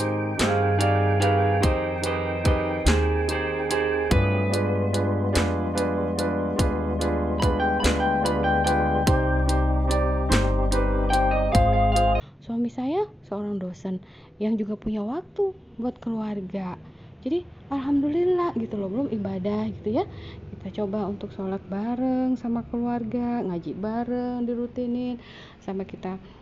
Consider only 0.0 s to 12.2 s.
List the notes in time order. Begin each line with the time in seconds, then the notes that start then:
Already playing: G#2 D#3 C4 D#4 G4 G#4 G5
0.00 C5
0.37 G2 D#4 G4 G#4 C5 F5, snare, closed hi-hat
0.78 D#4 G4 G#4 D5 F5, closed hi-hat
1.20 D#4 G4 G#4 B4 F5, closed hi-hat
1.60 F2 D#4 G4 G#4 C5 D#5, kick, closed hi-hat
2.01 D#4 G4 G#4 B4, closed hi-hat
2.06 C5 D#5
2.44 D#4 G4 G#4 B4 C5 D#5, kick, closed hi-hat
2.85 D#2 D#4 G4 G#4 C5, snare, closed hi-hat
3.28 D#4 G4 G#4 C5, closed hi-hat
3.32 G#4
3.69 D#4 G4 G#4 C5, closed hi-hat
4.10 G2 F#3 A3 C4 D4 F4 G#4 B4, kick, closed hi-hat
4.50 G3 G#3 B3 D4 F4 G#4 B4, closed hi-hat
4.93 D4 F4 G#4 B4, closed hi-hat
5.33 F2 D4 F4 G#4 B4, closed hi-hat
5.37 snare
5.74 D4 F4 G#4 B4, closed hi-hat
6.17 D4 F4 G#4 B4, closed hi-hat
6.56 D#2 D4 F4 G#4 B4, kick, closed hi-hat
6.99 D4 F4 G#4 B4, closed hi-hat
7.40 D4 F4 G#4 B4 B5, kick, closed hi-hat
7.60 G5
7.80 D2 D4 F4 G#4 B4 B5
7.84 snare, closed hi-hat
8.00 G5
8.22 D4 F4 G#4 B4 B5, closed hi-hat
8.44 G5
8.64 D4 F4 G#4 B4 G5, closed hi-hat
9.06 C2 G3 C4 D#4 G4 C5, kick, closed hi-hat
9.46 C4 D#4 G4 C5, closed hi-hat
9.87 C4 D#4 G4 D5, closed hi-hat
10.29 G1 C4 D#4 G4 C5, closed hi-hat
10.33 snare
10.71 C4 D#4 G4 B4, closed hi-hat
11.10 C4 D#4 G4 C5 G5, closed hi-hat
11.31 D#5
11.52 G#1 G#3 C4 F4 G#4 C5 F5, kick, closed hi-hat
11.73 F5
11.92 C4 F4 G#4 C5 F5
11.96 closed hi-hat
12.15 D#5